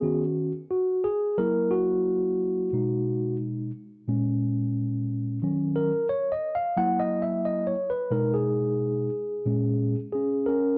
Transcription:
0.00 0.51 D#3 medium
0.00 0.23 B3 medium
0.00 0.51 C#4 soft
0.00 0.51 F#4 medium
0.00 0.23 G#4 medium
0.71 1.05 F#4 medium
1.04 1.39 G#4 loud
1.38 2.69 F#3 medium
1.38 2.69 A#3 medium
1.38 2.69 E4 medium
1.38 1.73 A#4 loud
1.71 3.36 F#4 medium
2.73 3.70 B2 soft
2.73 3.70 G#3 soft
2.73 3.70 D#4 medium
4.08 5.38 A#2 medium
4.08 5.39 G#3 soft
4.08 5.39 C#4 medium
5.42 5.90 D#3 medium
5.42 5.91 F#3 soft
5.42 5.91 C#4 medium
5.76 6.07 A#4 medium
6.09 6.33 C#5 loud
6.32 6.55 D#5 medium
6.55 6.78 F5 loud
6.77 7.74 F#3 medium
6.77 7.74 A#3 medium
6.77 7.75 E4 medium
6.77 7.00 F#5 loud
6.99 7.23 D#5 loud
7.22 7.45 E5 medium
7.45 7.66 D#5 medium
7.67 7.90 C#5 medium
7.90 8.13 B4 medium
8.11 9.08 B2 medium
8.11 9.09 G#3 medium
8.11 9.09 D#4 medium
8.11 8.35 A#4 medium
8.34 9.99 G#4 medium
9.46 9.94 A#2 medium
9.46 9.95 G#3 medium
9.46 9.95 C#4 medium
10.13 10.46 C#4 medium
10.13 10.48 G#4 medium
10.46 10.78 C#4 medium
10.46 10.78 A#4 medium

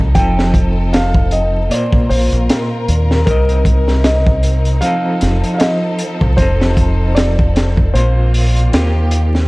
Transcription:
0.00 0.14 C2 medium
0.00 1.68 F3 medium
0.00 3.23 C4 medium
0.00 1.68 D#4 medium
0.00 0.10 A4 medium
0.00 0.14 A4 medium
0.14 1.68 F1 medium
0.14 1.64 F3 medium
0.14 1.65 C4 medium
0.14 1.66 D#4 medium
0.14 1.70 A4 medium
0.14 0.95 G5 loud
0.14 kick loud
0.14 closed hi-hat medium
0.19 1.67 A4 medium
0.39 snare medium
0.54 kick medium
0.54 closed hi-hat medium
0.93 1.29 F5 loud
0.93 snare loud
0.93 closed hi-hat medium
1.14 kick loud
1.31 1.72 D#5 loud
1.31 closed hi-hat medium
1.69 3.19 A#2 medium
1.69 3.20 A#3 medium
1.69 3.26 F4 medium
1.69 3.21 F4 medium
1.69 4.80 A#4 medium
1.69 2.11 D5 medium
1.69 closed hi-hat medium
1.74 3.22 C5 medium
1.92 kick loud
2.09 2.30 A#1 medium
2.09 2.84 C5 medium
2.09 open hi-hat medium
2.32 2.47 A#1 medium
2.32 closed hi-hat soft
2.50 snare loud
2.50 closed hi-hat medium
2.88 3.23 D#2 loud
2.88 closed hi-hat medium
3.11 snare soft
3.26 4.80 C2 loud
3.26 4.76 C3 medium
3.26 4.82 C3 medium
3.26 8.69 C4 medium
3.26 4.77 C4 medium
3.26 7.91 D#4 medium
3.26 4.07 A#4 loud
3.26 4.77 A#4 medium
3.26 kick loud
3.26 closed hi-hat medium
3.31 4.78 D#5 medium
3.49 closed hi-hat soft
3.65 kick medium
3.65 closed hi-hat medium
3.88 snare soft
4.04 4.79 D#5 loud
4.04 snare loud
4.04 closed hi-hat medium
4.27 kick loud
4.43 closed hi-hat medium
4.65 closed hi-hat soft
4.81 6.31 F3 medium
4.81 7.92 F3 medium
4.81 6.32 C4 medium
4.81 6.33 D#4 medium
4.81 7.92 A4 medium
4.81 5.53 F5 loud
4.81 closed hi-hat medium
4.86 6.34 A4 medium
5.21 5.42 F1 medium
5.21 snare soft
5.21 closed hi-hat medium
5.44 closed hi-hat soft
5.54 5.61 F5 medium
5.58 6.17 D#5 loud
5.58 snare loud
5.58 closed hi-hat medium
5.99 closed hi-hat medium
6.21 6.37 C2 medium
6.21 kick loud
6.37 7.91 F1 loud
6.37 7.87 F3 medium
6.37 7.88 C4 medium
6.37 7.89 D#4 medium
6.37 7.18 C5 loud
6.37 kick loud
6.37 closed hi-hat medium
6.42 7.90 A4 medium
6.61 snare medium
6.77 kick medium
6.77 closed hi-hat medium
7.15 7.96 D5 loud
7.15 snare loud
7.15 closed hi-hat medium
7.39 kick medium
7.56 snare medium
7.56 closed hi-hat medium
7.77 kick medium
7.94 8.69 A#1 medium
7.94 8.66 A#2 medium
7.94 9.48 A#3 medium
7.94 8.66 A#3 medium
7.94 9.48 F4 medium
7.94 8.66 F4 medium
7.94 9.07 C5 medium
7.94 8.67 C5 medium
7.94 closed hi-hat medium
8.34 open hi-hat medium
8.56 closed hi-hat soft
8.72 9.48 D#2 medium
8.72 9.44 D#3 medium
8.72 9.48 D#3 medium
8.72 9.44 A#3 medium
8.72 9.45 F4 medium
8.72 9.48 G4 medium
8.72 9.45 G4 medium
8.72 snare loud
8.72 closed hi-hat medium
9.11 closed hi-hat medium
9.35 snare soft

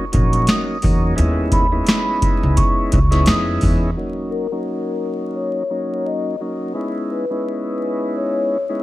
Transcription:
0.12 0.45 A#1 medium
0.12 0.78 F#3 medium
0.12 0.78 A#3 medium
0.12 0.78 C#4 medium
0.12 0.78 D#4 loud
0.12 0.45 C#6 medium
0.12 kick medium
0.12 closed hi-hat medium
0.33 closed hi-hat medium
0.47 0.80 D#6 medium
0.47 snare loud
0.47 closed hi-hat medium
0.82 1.15 E2 medium
0.82 1.15 F#3 medium
0.82 1.15 A#3 medium
0.82 1.15 C#4 medium
0.82 1.15 D#4 medium
0.82 kick medium
0.82 open hi-hat medium
1.16 1.80 D#2 loud
1.16 1.67 G#3 medium
1.16 1.67 B3 medium
1.16 1.67 C#4 medium
1.16 1.67 D#4 medium
1.16 1.67 E4 loud
1.16 closed hi-hat loud
1.52 2.53 B5 medium
1.52 kick medium
1.52 closed hi-hat medium
1.72 2.99 G#3 medium
1.72 2.99 B3 medium
1.72 2.99 C#4 medium
1.72 2.99 D#4 medium
1.72 3.00 E4 medium
1.87 snare loud
1.87 snare medium
1.87 closed hi-hat medium
2.22 kick medium
2.22 closed hi-hat medium
2.43 2.56 C#2 medium
2.57 2.89 C#6 medium
2.57 kick loud
2.57 closed hi-hat loud
2.92 3.24 C#2 medium
2.92 3.24 C#6 medium
2.92 kick medium
2.92 closed hi-hat medium
3.11 3.90 G#3 medium
3.11 3.91 B3 medium
3.11 3.91 C#4 medium
3.11 3.90 D#4 medium
3.11 3.91 E4 loud
3.11 snare soft
3.11 closed hi-hat medium
3.26 3.58 F2 loud
3.26 3.58 D#6 medium
3.26 snare loud
3.26 closed hi-hat medium
3.61 3.94 E2 medium
3.61 kick loud
3.61 open hi-hat medium
3.97 4.47 F#3 medium
3.97 4.47 A#3 medium
3.97 4.47 C#4 medium
3.97 4.48 D#4 loud
4.31 5.32 A#4 medium
4.52 5.63 F#3 medium
4.52 5.63 A#3 medium
4.52 5.63 C#4 medium
4.52 5.64 D#4 medium
5.36 5.68 C#5 medium
5.70 6.36 F#3 medium
5.70 6.36 A#3 medium
5.70 6.36 C#4 medium
5.70 6.36 D#4 loud
5.70 6.02 C#5 medium
6.06 6.38 D#5 medium
6.41 6.73 F#3 medium
6.41 6.74 A#3 medium
6.41 6.74 C#4 medium
6.41 6.73 D#4 medium
6.74 7.25 G#3 medium
6.74 7.25 B3 medium
6.74 7.26 C#4 medium
6.74 7.25 D#4 medium
6.74 7.26 E4 loud
7.11 8.12 B4 medium
7.30 8.58 G#3 medium
7.30 8.58 B3 medium
7.30 8.58 C#4 medium
7.30 8.57 D#4 medium
7.30 8.58 E4 medium
8.17 8.48 C#5 medium
8.51 8.82 C#5 medium
8.69 8.82 G#3 medium
8.69 8.82 B3 medium
8.69 8.82 C#4 medium
8.69 8.82 D#4 medium
8.69 8.82 E4 loud

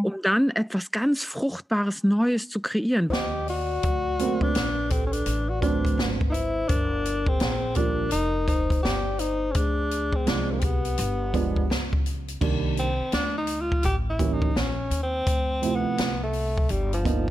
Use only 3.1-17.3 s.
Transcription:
3.11 3.81 D#2 medium
3.11 3.48 G4 loud
3.11 3.47 D#5 medium
3.11 snare loud
3.11 closed hi-hat medium
3.46 4.45 F#4 loud
3.46 4.37 D5 medium
3.46 open hi-hat soft
3.83 4.52 D2 medium
3.83 kick loud
3.83 closed hi-hat medium
4.19 4.47 F#3 medium
4.19 4.47 A3 medium
4.19 4.48 A#3 medium
4.19 4.48 C4 medium
4.19 closed hi-hat medium
4.41 4.91 D4 loud
4.41 4.87 B4 medium
4.41 kick medium
4.55 5.23 A#1 medium
4.55 snare loud
4.55 closed hi-hat medium
4.88 5.05 C4 medium
4.88 4.91 G4 medium
4.88 5.04 A4 medium
4.88 kick medium
4.88 closed hi-hat medium
5.05 5.15 C#4 medium
5.05 5.13 A4 medium
5.12 5.51 D4 medium
5.12 5.49 B4 medium
5.12 closed hi-hat medium
5.26 5.94 A1 medium
5.26 closed hi-hat medium
5.47 5.62 F#4 medium
5.47 5.61 D5 medium
5.61 6.16 F#3 medium
5.61 6.16 A3 medium
5.61 6.16 C4 medium
5.61 6.06 D4 medium
5.61 6.16 D4 medium
5.61 6.05 B4 medium
5.61 kick medium
5.61 closed hi-hat medium
5.85 kick medium
5.85 closed hi-hat medium
5.98 6.66 G#1 medium
5.98 snare medium
5.98 closed hi-hat medium
6.21 kick medium
6.28 6.33 D#4 medium
6.28 6.70 E4 loud
6.28 6.33 B4 medium
6.28 6.69 C5 medium
6.34 closed hi-hat medium
6.68 7.37 G1 loud
6.68 7.29 D4 loud
6.68 7.27 A#4 medium
6.68 kick loud
6.68 closed hi-hat medium
7.05 closed hi-hat medium
7.26 7.78 C4 loud
7.26 7.76 G#4 medium
7.26 kick medium
7.40 8.09 A#1 medium
7.40 snare loud
7.40 closed hi-hat medium
7.75 8.04 F3 medium
7.75 8.04 G3 medium
7.75 8.05 A#3 medium
7.75 8.11 D4 medium
7.75 8.05 D4 medium
7.75 8.10 A#4 medium
7.75 kick medium
7.75 closed hi-hat medium
8.11 8.80 F1 medium
8.11 8.45 D#4 loud
8.11 8.45 A#4 medium
8.11 closed hi-hat medium
8.47 8.81 D#4 medium
8.47 8.81 C5 medium
8.47 kick medium
8.47 closed hi-hat medium
8.70 kick medium
8.70 closed hi-hat medium
8.82 9.52 G1 medium
8.82 9.21 G4 medium
8.82 9.16 D5 medium
8.82 snare loud
8.82 closed hi-hat medium
9.18 9.53 D#4 medium
9.18 9.49 C5 medium
9.18 closed hi-hat medium
9.50 9.57 C#4 medium
9.50 9.54 G#4 medium
9.55 10.23 D2 loud
9.55 10.17 D4 medium
9.55 10.12 G#4 medium
9.55 kick loud
9.55 closed hi-hat medium
9.91 closed hi-hat medium
10.13 10.29 C4 medium
10.13 10.25 G#4 medium
10.13 kick medium
10.26 10.95 C2 medium
10.26 10.54 F3 medium
10.26 10.54 G#3 medium
10.26 10.55 C4 medium
10.26 10.55 D4 medium
10.26 10.53 D4 medium
10.26 10.49 G#4 medium
10.26 snare loud
10.26 closed hi-hat medium
10.49 10.61 A#3 medium
10.49 10.57 G4 medium
10.59 10.66 C4 medium
10.59 11.69 G4 medium
10.59 10.63 G#4 soft
10.59 kick medium
10.59 closed hi-hat medium
10.65 11.71 B3 medium
10.85 closed hi-hat medium
10.98 11.66 G1 loud
10.98 closed hi-hat loud
11.33 11.61 F3 medium
11.33 11.61 G#3 medium
11.33 11.62 B3 medium
11.33 11.62 D4 medium
11.33 kick medium
11.33 closed hi-hat medium
11.56 kick medium
11.70 12.38 C#2 medium
11.70 snare loud
11.70 closed hi-hat medium
11.93 kick medium
12.06 closed hi-hat medium
12.28 closed hi-hat medium
12.41 12.97 C2 medium
12.41 12.86 D#3 medium
12.41 12.86 G3 medium
12.41 12.86 A#3 medium
12.41 12.86 D4 medium
12.41 kick loud
12.41 crash medium
12.77 13.11 C4 loud
12.77 closed hi-hat medium
13.00 muted upright bass stroke soft
13.12 13.80 D2 medium
13.12 13.35 D4 loud
13.12 snare loud
13.12 closed hi-hat medium
13.38 13.62 D#4 medium
13.47 closed hi-hat medium
13.61 13.84 F4 medium
13.72 kick medium
13.83 14.52 A1 loud
13.83 13.96 G4 loud
13.83 kick medium
13.83 closed hi-hat medium
14.10 14.35 E4 medium
14.19 14.47 E3 medium
14.19 14.48 G3 medium
14.19 14.48 A#3 medium
14.19 14.48 C#4 medium
14.19 kick medium
14.19 closed hi-hat medium
14.33 14.59 D#4 medium
14.42 kick medium
14.55 14.89 A#1 medium
14.55 15.02 C#4 medium
14.55 snare medium
14.55 closed hi-hat medium
14.91 15.25 D#2 medium
14.91 closed hi-hat medium
15.03 15.77 C4 loud
15.27 15.82 D2 medium
15.27 kick loud
15.27 closed hi-hat medium
15.62 16.07 C3 medium
15.62 16.07 F3 medium
15.62 16.07 A3 medium
15.62 16.07 E4 medium
15.62 closed hi-hat medium
15.76 16.23 B3 medium
15.85 muted upright bass stroke soft
15.98 16.66 C2 medium
15.98 snare loud
15.98 closed hi-hat medium
16.23 16.72 A3 medium
16.33 open hi-hat medium
16.58 kick medium
16.69 17.31 G1 loud
16.69 16.93 G3 loud
16.69 closed hi-hat medium
16.93 17.31 F3 medium
16.93 closed hi-hat soft
17.04 17.31 F3 medium
17.04 17.31 A#3 medium
17.04 17.31 B3 medium
17.04 17.31 D#4 medium
17.04 kick medium
17.04 closed hi-hat medium

